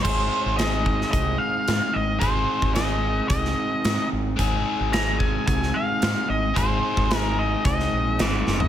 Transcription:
0.03 G#1 G#3 C4 D#4 C5, kick, crash
0.07 G#4
0.46 G#1
0.57 D#5, snare, closed hi-hat
0.86 kick
1.01 snare
1.12 C2 D#5, kick, closed hi-hat
1.38 F5
1.68 G#2, snare, closed hi-hat
1.93 G#1 D#5
2.19 G#1 G#3 C4 D#4 G#4 C5, kick, closed hi-hat
2.62 G#1, kick
2.75 D#5, snare, closed hi-hat
3.29 C2 D#5, kick, closed hi-hat
3.45 snare
3.85 G#2, snare, closed hi-hat
4.12 G#1
4.36 G#1 G#3 C4 D#4 G#4, kick, closed hi-hat
4.80 G#1
4.93 A#5, snare, closed hi-hat
5.19 G#5, kick
5.47 C2 G#5, kick, closed hi-hat
5.63 snare
5.74 F5
6.02 G#2, snare, closed hi-hat
6.29 G#1 D#5
6.54 G#1 G#3 C4 D#4 G#4 C5, kick, closed hi-hat
6.97 G#1, kick
7.11 snare, closed hi-hat
7.18 A#4
7.39 D#5
7.65 C2 D#5, kick, closed hi-hat
7.80 snare
7.93 A#1
8.19 G#1 C5 D#5, snare, closed hi-hat
8.47 F#1, snare
8.60 floor tom

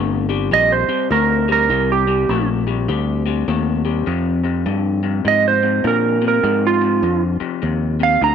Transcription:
Already playing: G1 C3 A3
0.29 C3 G3
0.51 A#1 C3 G3 D#5
0.72 C5
0.88 C3 G3, muted fingered electric bass stroke
1.11 D2 C3 A3 A#4
1.48 C3 G3 A#4
1.69 C2 C3 G3
1.92 G4
2.07 C3 G3
2.29 A#1 C3 A3
2.67 C3 G3
2.88 D2 C3 G3
3.26 C3 G3
3.48 D#2 C3 A3
3.85 C3 G3
4.06 F2 C3
4.44 F2 C3
4.66 F2 G2 D3
5.03 F2 C3
5.25 F2 G#2 C3 D#5
5.48 C5
5.63 F2 C3
5.84 F2 A#2 D3 A#4
6.22 F2 C3
6.28 A#4
6.44 F2 G#2 C3
6.67 F4
6.81 F2 C3
7.03 F2 D3
7.40 F2 C3, muted fingered electric bass stroke
7.62 D#2 F2 C3
8.00 F2 C3 F5
8.21 D2 F2 D3 A#5

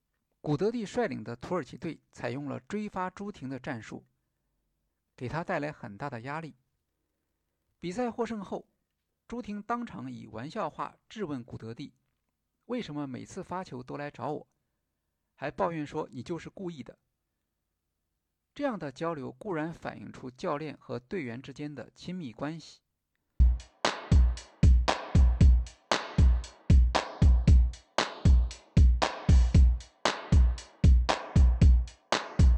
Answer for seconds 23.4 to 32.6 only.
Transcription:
23.60 closed hi-hat
23.86 clap, closed hi-hat
24.12 kick, closed hi-hat
24.37 closed hi-hat
24.63 kick, closed hi-hat
24.89 clap, closed hi-hat
25.15 kick, closed hi-hat
25.41 kick, closed hi-hat
25.66 closed hi-hat
25.92 clap, closed hi-hat
26.18 kick, closed hi-hat
26.44 closed hi-hat
26.70 kick, closed hi-hat
26.96 clap, closed hi-hat
27.22 kick, closed hi-hat
27.48 kick, closed hi-hat
27.73 closed hi-hat
27.99 clap, closed hi-hat
28.25 kick, closed hi-hat
28.51 closed hi-hat
28.77 kick, closed hi-hat
29.03 clap, closed hi-hat
29.29 kick, open hi-hat
29.54 kick, closed hi-hat
29.80 closed hi-hat
30.06 clap, closed hi-hat
30.32 kick, closed hi-hat
30.58 closed hi-hat
30.84 kick, closed hi-hat
31.10 clap, closed hi-hat
31.36 kick, closed hi-hat
31.62 kick, closed hi-hat
31.87 closed hi-hat
32.13 clap, closed hi-hat
32.39 kick, closed hi-hat

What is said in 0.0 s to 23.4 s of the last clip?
古德蒂率领的土耳其队采用了追发朱婷的战术，给他带来很大的压力。比赛获胜后，朱婷当场以玩笑话质问古德蒂：“为什么每次发球都来找我？”还抱怨说：“你就是故意的。”这样的交流固然反映出教练和队员之间的亲密关系，